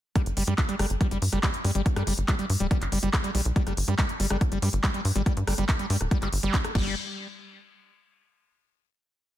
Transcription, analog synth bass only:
0.26 G1
0.37 G1
0.47 G2
0.79 G1
0.90 G1
1.11 G1
1.22 G2
1.33 G1
1.65 G2
1.75 G#1
1.96 G2
2.07 G1
2.18 G1
2.50 G2
2.60 D1
2.82 G1
2.92 G1
3.03 G1
3.35 B1
3.45 B1
3.67 G1
3.77 G1
3.88 G2
4.20 G1
4.30 G1
4.52 G1
4.62 G2
4.73 G1
5.05 G2
5.16 G#1
5.37 G2
5.47 G1
5.58 G1
5.90 G2
6.01 D1
6.22 G1
6.33 G1
6.43 G1
6.75 G1

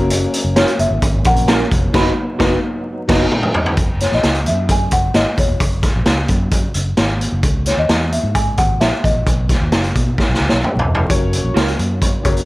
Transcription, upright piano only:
Already playing: F#3 A#3 C#4 F#4 A#4
1.25 F#3 A#3 C#4 F#4 A#4
1.92 F#3 B3 D#4 F#4 B4
2.39 F#3 B3 D#4 F#4 B4
3.08 F#3 B3 D#4 F#4 B4
11.09 C#4 F#4 A#4 C#5
12.23 C#4 F#4 G#4 C#5
12.30 A#4

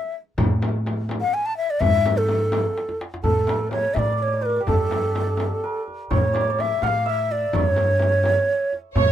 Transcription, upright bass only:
0.38 A2
1.81 G#2
3.23 A2
3.96 A2
4.68 G2
6.11 A2
6.82 A2
7.54 G2
8.96 A2

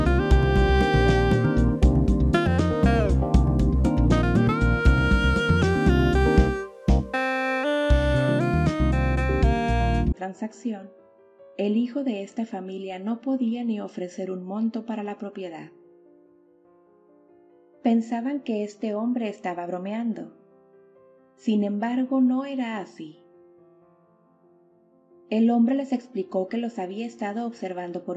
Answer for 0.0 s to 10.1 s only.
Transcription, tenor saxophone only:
0.06 F4
0.19 G4
0.32 G4
2.34 F4
2.47 C4
2.59 D#4
2.85 A#3
4.12 D#4
4.23 F4
4.36 G4
4.49 A#4
5.62 G4
5.89 F4
6.15 G4
7.14 C4
7.64 D4
8.40 F4
8.67 D#4
8.92 C4
9.17 C4
9.43 A#3

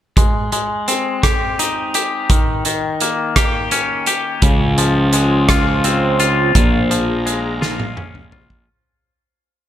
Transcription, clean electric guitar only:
0.17 G#3
0.53 G#3
0.88 C4
1.23 G4
1.59 D#4
1.95 G4
2.30 D#3
2.66 D#3
3.02 A#3
3.37 G4
3.72 C#4
4.07 G4
4.43 C#3
4.78 F3
5.13 G#3
5.50 F4
5.85 C4
6.20 F4
6.55 A#2
6.91 F3
7.26 G#3
7.62 F4
7.97 C#4
8.32 F4

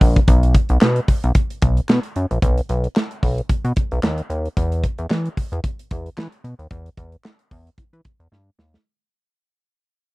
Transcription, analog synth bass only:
0.01 A#1
0.28 B1
0.70 B1
0.82 B2
1.24 B1
1.62 B1
1.89 B2
2.16 F#2
2.31 A#1
2.43 B1
2.69 B1
3.23 B1
3.49 B2
3.65 B2
3.92 B1
4.03 D#2
4.30 D#2
4.57 E2
4.99 E2
5.11 E3
5.52 E2
5.91 E2
6.18 E3
6.44 B2
6.59 D#2
6.71 E2
6.98 E2
7.51 E2
7.78 E3
7.93 E3
8.20 E2
8.32 G2
8.59 D#2

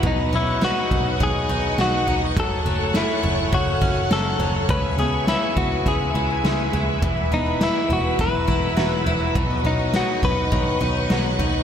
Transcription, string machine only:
Already playing: B4 F#5
0.02 D#5 C#6
2.35 A4 C#5
4.68 B4 E5 G#5
7.04 F#5 E6
9.37 D#5 C#6

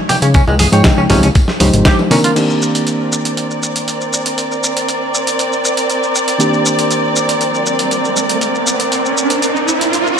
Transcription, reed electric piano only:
Already playing: F3 G#3 D#4
0.72 F3 G#3 D#4 G5
1.10 F3 G#3 C4 D#4 G4
1.60 F3 G#3 D#4 G4 C5
2.11 D#3 A#3 C4 D4 A#4
2.36 D#3 A#3 C4 D4 G4
6.39 D#3 A#3 C4 D4 G4

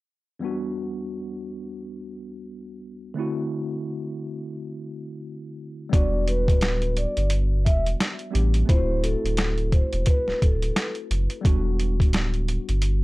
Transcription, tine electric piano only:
0.39 E2 G3 B3
0.44 D4 F#4
3.14 D3 A3 C4
3.18 E4 F#4
5.89 G3 B3 D4
5.95 F#4
8.31 G3 B3 D4 G4
8.65 A3 C4 E4
8.71 F4
8.77 F#4
11.41 G3 B3 D4
11.47 F#4

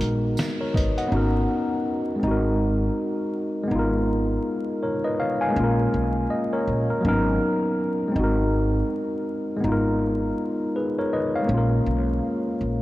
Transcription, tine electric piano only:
Already playing: G#3 B3 D#4 F#4 A#4
0.61 A#4 C#5
0.76 B4 D#5
0.98 D#5 F#5
1.09 B3 C#4 D#4
1.14 F#4 A#4
2.16 G#3 C4
2.24 D#4 F#4
2.31 A#4
3.64 G#3
3.68 B3 D#4
3.76 F4 A#4
4.83 A#4 C#5
5.04 B4 D#5
5.20 C#5 F5
5.41 F5 G#5
5.48 G#3 A#3
5.56 C#4
5.60 F4 A#4
6.30 D#5
6.53 A#4 C#5
6.90 A#4
7.01 F#3 A#3 C#4
7.07 B3 D#4 A#4
8.08 G#3 C4
8.16 D#4 F#4
8.24 A#4
9.57 G#3
9.61 B3 D#4
9.68 F4 A#4
10.76 G#4 B4
10.98 A#4 C#5
11.13 B4 D#5
11.35 C#5 F5
11.42 G#3 A#3
11.50 C#4
11.54 F4 A#4

